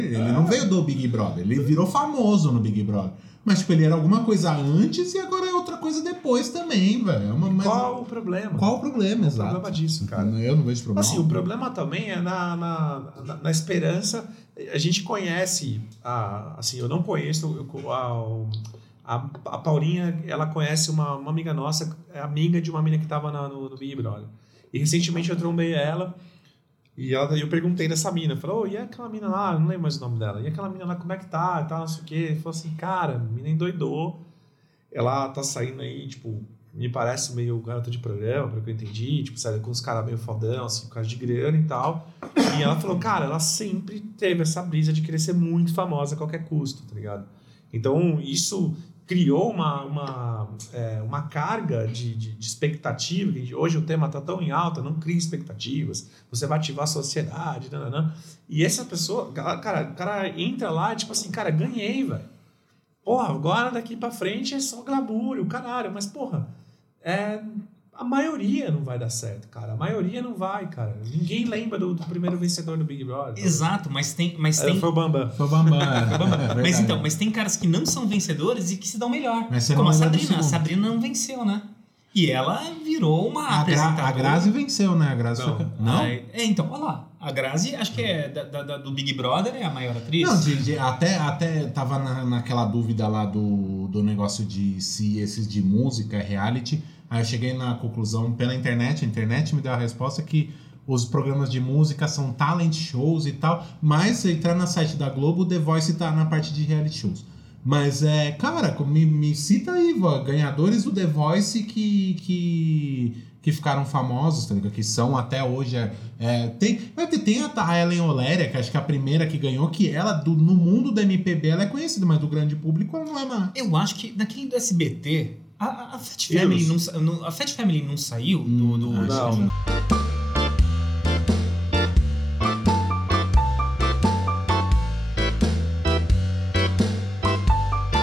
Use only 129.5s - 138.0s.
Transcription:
Already playing: G1 C6
129.66 G1 D4 F4 A4 A#4, snare, ride
129.90 D2 D6, snare, ride
130.35 D2 D4 F4 A4 C5, snare, ride
130.59 E2, kick, ride
131.04 E2 D4 F4 A4 C5, snare, ride
131.27 F2, snare, ride
131.73 F2 D4 F4 A4 A#4, snare, ride
131.97 D2, kick, ride
132.40 A2 E4 F#4 A4 C5 C#6, snare, ride
132.45 D6
132.64 F#2 A5, snare, ride
132.90 D6
133.09 F#2 E4 F#4 A4 C5 C#6, snare, ride
133.13 D6
133.33 C2 A5, kick, ride
133.59 D6
133.79 C2 E4 F#4 A4 C5 D6, snare, ride
134.02 F#2 A5, snare, ride
134.27 D6
134.48 F#2 E4 F#4 A4 C5 A5 C#6, snare, ride
134.71 A1, kick, ride
135.17 A1 E4 G4 B4 C#5, snare, ride
135.41 E2, snare, ride
135.85 E2 E4 G4 B4 E5, snare, ride
136.09 F#2, kick, ride
136.54 F#2 E4 G4 B4 C#5, snare, ride
136.77 G2, snare, ride
137.23 G2 E4 G4 B4 E5 C6, snare, ride
137.47 G1 A5, kick, ride
137.72 D6
137.92 D2 F4 A4 B4 D5 A5, snare, ride

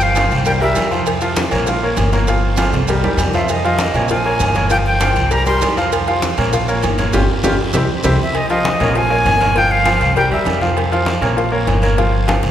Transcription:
Already playing: G1 F3 F4 F5
0.00 F5, high conga, maracas
0.15 F3 F4 F5, cowbell, high conga, low timbale, low agogo, short guiro, maracas
0.31 C2, cowbell, high conga, short guiro, maracas
0.45 G3 G4 A#4 G5, cowbell, high conga, low agogo, long guiro, maracas
0.61 G3 G4 A#4 E5, high conga, low agogo
0.75 F2, cowbell, high conga, low timbale, low agogo, short guiro, maracas
0.91 F3 F4 F5, high conga, short guiro, maracas
1.06 cowbell, high conga, low agogo, long guiro, maracas
1.21 F3 F4 F5, cowbell, high conga, low agogo, maracas
1.36 cowbell, high conga, low timbale, short guiro, maracas
1.51 A#1 A#3 A#4 C#5, high conga, low conga, low agogo, short guiro, maracas
1.67 F3 F4 F5, cowbell, high conga, low conga, long guiro, maracas
1.83 A#3 A#4 C#5, high conga
1.97 G1, cowbell, high conga, low timbale, low agogo, short guiro, maracas
2.12 A#3 A#4 C#5, cowbell, high conga, short guiro, maracas
2.27 F3 F4 F5, cowbell, high conga, low agogo, long guiro, maracas
2.43 high conga
2.57 F3 F4 F5, cowbell, high conga, high timbale, low agogo, short guiro, maracas
2.72 C2, cowbell, high conga, high timbale, short guiro, maracas
2.88 G3 G4 A#4, cowbell, high conga, high timbale, low agogo, long guiro, maracas
3.03 E2 G3 G4 A#4, high conga, low timbale, low agogo
3.17 F2, cowbell, high conga, low timbale, low agogo, short guiro, maracas
3.33 F3 F4 E5 F5, high conga, low timbale, short guiro, maracas
3.48 D#5, cowbell, high conga, low agogo, long guiro, maracas
3.63 F3 F4 D#5 F5, cowbell, high conga, low agogo
3.79 cowbell, high conga, low timbale, short guiro, maracas
3.94 A#1 A#3 A#4 C#5, high conga, low conga, low agogo, short guiro, maracas
4.08 F3 F4 F5 G#5, cowbell, high conga, long guiro, maracas
4.25 A#3 A#4 C#5, high conga
4.40 G1, cowbell, high conga, low timbale, low agogo, short guiro, maracas
4.54 A#3 A#4 C#5, cowbell, high conga, short guiro, maracas
4.70 F3 F4 F5 G5, cowbell, high conga, low agogo, long guiro, maracas
4.86 G5, high conga
5.00 F3 F4 F5, cowbell, high conga, low timbale, low agogo, short guiro, maracas
5.16 C2, cowbell, high conga, short guiro, maracas
5.31 G3 G4 A#4 A#5, cowbell, high conga, low agogo, long guiro, maracas
5.46 G3 G4 A#4 C6, high conga, low agogo, maracas
5.62 F2, cowbell, high conga, low timbale, low agogo, short guiro, maracas
5.77 F3 F4 F5, short guiro, maracas
5.92 cowbell, high conga, low agogo, long guiro, maracas
6.07 F3 F4 F5, cowbell, high conga, low agogo
6.22 cowbell, high conga, low timbale, short guiro, maracas
6.37 A#1 A#3 A#4 C#5, high conga, low conga, low agogo, short guiro, maracas
6.53 F3 F4 F5, cowbell, high conga, low conga, long guiro, maracas
6.68 A#3 A#4 C#5, high conga, maracas
6.82 G1, cowbell, high conga, low timbale, low agogo, short guiro, maracas
6.98 A#3 A#4 C#5, cowbell, high conga, short guiro, maracas
7.13 G1 C#4 F4 G4, cowbell, high conga, high timbale, long guiro, maracas
7.44 G1 C#4 F4 G4, cowbell, high conga, high timbale, long guiro, maracas
7.73 C2 C4 E4 G4, cowbell, high conga, high timbale, long guiro, maracas
8.04 C2 C4 E4 G4, cowbell, high conga, high timbale, long guiro, maracas
8.22 E5
8.34 D#5, cowbell, high conga, low agogo, long guiro
8.50 F3 F4 D#5 F5, cowbell, high conga, low agogo
8.65 cowbell, high conga, low timbale, short guiro
8.80 A#1 A#3 A#4 C#5, high conga, low conga, low agogo, short guiro
8.95 F3 F4 F5 G#5, cowbell, high conga, long guiro
9.10 A#3 A#4 C#5, high conga
9.25 G1, cowbell, high conga, low timbale, low agogo, short guiro
9.41 A#3 A#4 C#5, cowbell, high conga, short guiro
9.56 F3 F4 F5 G5, cowbell, high conga, low agogo, long guiro
9.71 F5, high conga
9.86 F3 F4 F5, cowbell, high conga, low timbale, low agogo, short guiro
10.00 C2, cowbell, high conga, short guiro
10.16 G3 G4 A#4 G5, cowbell, high conga, low agogo, long guiro
10.31 E2 G3 G4 A#4 E5, high conga, low agogo
10.45 F2, cowbell, high conga, low timbale, low agogo, short guiro
10.61 F3 F4 F5, high conga, short guiro
10.76 cowbell, high conga, low agogo, long guiro
10.92 F3 F4 F5, cowbell, high conga, low agogo
11.06 cowbell, high conga, low timbale, short guiro
11.21 A#1 A#3 A#4 C#5, high conga, low conga, low agogo, short guiro
11.37 F3 F4 F5, cowbell, high conga, long guiro
11.52 A#3 A#4 C#5, high conga
11.67 G1, cowbell, high conga, low timbale, low agogo, short guiro
11.82 A#3 A#4 C#5, cowbell, high conga, short guiro
11.98 F3 F4 F5, cowbell, high bongo, high conga, low agogo, long guiro
12.14 high conga
12.28 F3 F4 F5, cowbell, high conga, low timbale, low agogo, short guiro
12.43 C2, cowbell, low bongo, high conga, short guiro

